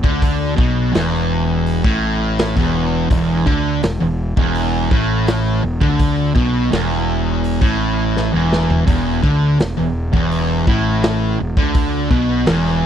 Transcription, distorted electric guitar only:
0.03 0.56 D3 loud
0.56 0.92 B2 loud
0.92 1.82 E2 loud
1.84 2.55 A2 loud
2.57 3.09 E2 loud
3.10 3.45 E2 loud
3.46 3.81 D3 loud
3.83 3.99 E2 medium
4.00 4.29 E2 medium
4.37 4.90 E2 loud
4.91 5.62 A2 loud
5.63 5.81 E2 medium
5.81 6.34 D3 loud
6.35 6.70 B2 loud
6.71 7.60 E2 loud
7.61 8.32 A2 medium
8.33 8.85 E2 loud
8.87 9.22 E2 loud
9.22 9.57 D3 medium
9.58 9.76 E2 medium
9.77 10.06 E2 medium
10.13 10.66 E2 medium
10.67 11.38 A2 loud
11.40 11.57 E2 medium
11.57 12.10 D3 loud
12.11 12.46 B2 medium
12.46 12.85 E2 loud

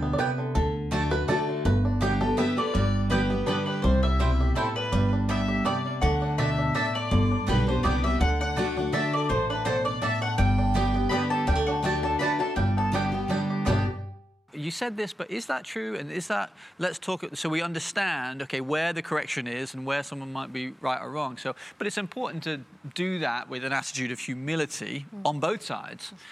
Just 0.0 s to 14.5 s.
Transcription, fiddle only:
2.37 2.56 E5 medium
2.57 3.07 D5 medium
3.10 3.44 B4 medium
3.47 3.66 B4 medium
3.68 3.83 B4 medium
3.84 4.02 C5 medium
4.04 4.53 E5 medium
4.58 4.76 A4 medium
4.76 5.10 B4 medium
5.29 5.63 E5 medium
5.66 6.00 D5 medium
6.02 6.36 F#5 medium
6.39 6.73 E5 medium
6.75 6.93 E5 medium
6.93 7.43 D5 medium
7.49 7.67 B4 medium
7.68 7.83 C5 medium
7.84 8.03 D5 medium
8.04 8.19 E5 medium
8.20 8.39 F#5 medium
8.39 8.89 F#5 medium
8.95 9.13 E5 medium
9.15 9.30 D5 medium
9.30 9.49 C5 medium
9.52 9.66 B4 medium
9.67 9.85 C5 medium
9.87 10.02 D5 medium
10.03 10.21 E5 medium
10.24 10.39 F#5 medium
10.40 11.08 G5 medium
11.12 11.30 B4 medium
11.30 11.46 A4 medium
11.47 11.66 G4 medium
11.68 11.83 F#4 medium
11.85 12.02 G4 medium
12.03 12.19 A4 medium
12.19 12.38 B4 medium
12.39 12.55 A4 medium
12.56 12.75 G4 medium
12.76 12.92 A4 medium
12.93 13.27 G4 medium
13.67 13.85 G4 medium

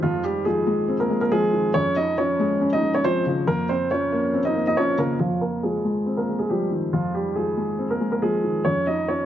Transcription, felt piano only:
0.00 0.03 F2 medium
0.00 1.10 F2 medium
0.00 0.88 D#3 medium
0.00 0.46 F3 loud
0.00 0.67 G#3 loud
0.00 0.24 C4 medium
0.46 1.30 F3 medium
0.67 1.08 G#3 medium
0.88 1.75 C4 medium
1.10 1.75 G#3 medium
1.32 1.75 F3 loud
1.53 1.75 D#3 medium
1.75 2.83 F2 medium
2.18 3.03 F3 medium
2.39 2.80 G#3 loud
2.61 3.47 C#4 medium
2.82 3.47 G#3 medium
3.05 3.48 F3 loud
3.26 3.48 C#3 medium
3.47 4.55 F2 medium
3.91 4.75 F3 medium
4.12 4.53 A#3 loud
4.34 5.20 C4 medium
4.55 5.20 A#3 medium
4.77 5.20 F3 loud
4.98 5.20 C#3 medium
5.20 6.28 F2 medium
5.63 6.48 F3 medium
5.84 6.27 G#3 medium
6.06 7.14 C4 medium
6.29 7.36 G#3 medium
6.50 7.35 F3 loud
6.71 7.79 D#3 medium
6.93 8.01 F2 medium
7.36 8.21 F3 medium
7.57 7.99 G#3 medium
7.79 8.65 C4 medium
8.00 8.65 G#3 medium
8.22 8.65 F3 medium
8.44 8.65 D#3 medium
8.66 9.25 F2 medium
9.09 9.25 F3 medium

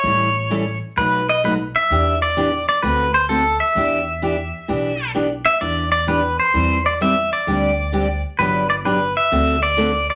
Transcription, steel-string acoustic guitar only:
0.05 0.28 E3 soft
0.05 0.28 G3 soft
0.05 0.28 C#4 medium
0.05 0.28 E4 medium
0.05 0.28 A4 medium
0.50 0.63 E3 medium
0.50 0.63 G3 medium
0.50 0.63 C#4 medium
0.50 0.63 E4 medium
0.50 0.63 A4 medium
0.97 1.20 B2 medium
0.97 1.20 F#3 medium
0.97 1.20 A3 medium
0.97 1.20 D#4 medium
0.97 1.20 F#4 medium
1.44 1.56 B2 medium
1.44 1.56 F#3 medium
1.44 1.56 A3 medium
1.44 1.56 D#4 medium
1.44 1.56 F#4 medium
1.91 2.13 E3 soft
1.91 2.14 B3 medium
1.91 2.14 D4 medium
1.91 2.14 G4 medium
2.37 2.49 E3 medium
2.37 2.49 B3 medium
2.37 2.49 D4 medium
2.37 2.49 G4 medium
2.83 3.06 D3 medium
2.83 3.06 A3 medium
2.83 3.06 C4 medium
2.83 3.06 F#4 medium
2.83 3.06 A4 medium
3.29 3.41 D3 medium
3.29 3.41 A3 medium
3.29 3.42 C4 medium
3.29 3.42 F#4 medium
3.29 3.42 A4 medium
3.76 3.99 E3 medium
3.76 3.99 B3 medium
3.76 3.99 D4 medium
3.76 3.99 G4 medium
4.22 4.34 E3 medium
4.22 4.35 B3 medium
4.22 4.35 D4 medium
4.22 4.35 G4 medium
4.68 4.91 E3 medium
4.68 4.91 B3 medium
4.68 4.92 D4 medium
4.68 4.92 G4 medium
5.15 5.27 E3 medium
5.15 5.27 B3 medium
5.15 5.27 D4 medium
5.15 5.27 G4 medium
5.61 5.84 E3 medium
5.61 5.84 B3 medium
5.61 5.84 D4 medium
5.61 5.84 G4 medium
6.07 6.19 E3 medium
6.07 6.20 B3 medium
6.07 6.20 D4 medium
6.07 6.20 G4 medium
6.54 6.77 E3 medium
6.54 6.77 G3 medium
6.54 6.77 C4 medium
6.54 6.77 E4 medium
6.54 6.77 B4 medium
7.01 7.13 E3 medium
7.01 7.13 G3 medium
7.01 7.13 C4 medium
7.01 7.13 E4 medium
7.01 7.13 B4 medium
7.47 7.70 D3 medium
7.47 7.70 G3 medium
7.47 7.70 C4 medium
7.47 7.70 D4 medium
7.47 7.70 G4 medium
7.92 8.05 D3 medium
7.92 8.05 G3 medium
7.92 8.05 C4 medium
7.92 8.05 D4 medium
7.92 8.06 G4 medium
8.40 8.62 D3 medium
8.40 8.62 F#3 medium
8.40 8.63 B3 medium
8.40 8.63 D4 medium
8.40 8.63 G4 medium
8.85 8.97 D3 medium
8.85 8.97 F#3 medium
8.85 8.98 B3 medium
8.85 8.98 D4 medium
8.85 8.98 G4 medium
9.31 9.55 D3 medium
9.31 9.55 A3 medium
9.31 9.55 C4 medium
9.31 9.55 F#4 medium
9.31 9.55 A4 medium
9.77 9.90 D3 medium
9.77 9.90 A3 medium
9.77 9.90 C4 medium
9.77 9.90 F#4 medium
9.77 9.90 A4 medium

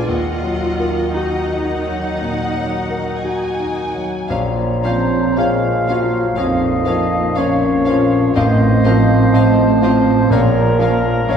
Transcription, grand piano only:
0.00 0.12 A#1 soft
0.00 0.11 G#3 soft
0.00 0.12 D4 soft
0.00 0.12 B4 soft
0.08 2.17 D#2 soft
0.43 1.00 F#3 soft
0.79 1.37 A#4 soft
1.16 1.73 F#4 soft
1.53 2.08 D#4 soft
1.88 2.42 F#3 soft
2.21 2.76 A#2 soft
2.57 3.11 F#3 soft
2.90 3.46 A#4 soft
3.25 3.81 F#4 soft
3.60 4.17 D#4 soft
3.95 4.30 F#3 soft
4.30 6.33 A#1 medium
4.85 5.69 F3 soft
5.38 6.18 C#5 soft
5.88 6.67 F4 soft
6.37 7.17 F2 soft
6.87 7.67 F3 soft
7.37 8.17 C#5 soft
7.87 8.36 F4 soft
8.37 10.27 A1 medium
8.86 9.63 F3 soft
9.34 10.12 D#5 soft
9.82 10.31 F4 soft
10.30 11.37 A#1 medium
10.79 11.37 F3 soft
11.29 11.37 C#5 soft

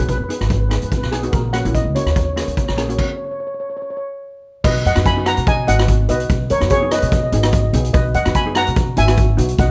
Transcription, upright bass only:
0.00 0.18 B1 medium
0.20 0.29 F#2 medium
0.41 0.78 G#1 medium
0.83 1.01 G#1 medium
1.04 1.31 B1 medium
1.33 1.62 A#1 medium
1.65 1.84 A#1 medium
1.85 1.94 C#2 medium
2.06 2.44 D#2 medium
2.47 2.67 D#2 medium
2.69 2.96 A#1 medium
4.64 4.83 B1 loud
4.86 4.96 F#2 medium
4.97 5.34 F#2 medium
5.38 5.65 B2 medium
5.68 6.06 G#1 medium
6.09 6.28 B1 medium
6.30 6.48 B1 loud
6.50 6.60 F#2 medium
6.62 6.99 F#2 medium
7.03 7.30 B2 medium
7.32 7.70 G#1 medium
7.73 7.92 B1 loud
7.94 8.13 B1 loud
8.15 8.25 F#2 medium
8.26 8.64 F#2 medium
8.68 8.95 B2 medium
8.98 9.35 G#1 medium
9.38 9.57 B1 loud
9.59 9.70 B1 loud

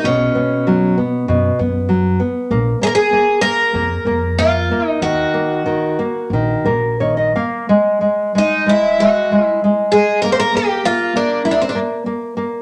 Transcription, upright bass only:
0.04 0.25 B1 medium
1.29 1.49 F#2 medium
1.59 2.19 F#2 loud
2.51 2.71 A#1 medium
3.74 3.95 F2 loud
4.05 4.67 F2 medium
5.01 5.22 D#2 medium
6.30 6.52 A#1 medium
6.65 7.32 A#1 medium

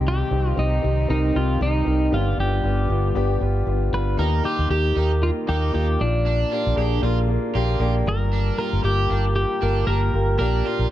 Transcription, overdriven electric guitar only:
4.19 4.44 D#4 medium
4.45 4.70 F4 medium
4.71 4.95 G4 medium
4.97 5.11 D#4 medium
5.49 5.87 D#4 medium
6.26 6.51 D4 medium
6.52 6.76 F4 medium
6.78 7.03 G4 medium
7.03 7.17 F4 medium
7.55 7.93 F4 medium
8.33 8.58 D4 medium
8.59 8.83 F4 medium
8.84 9.09 G4 medium
9.10 9.24 D4 medium
9.62 10.00 D4 medium
10.39 10.64 D4 medium
10.66 10.90 F4 medium

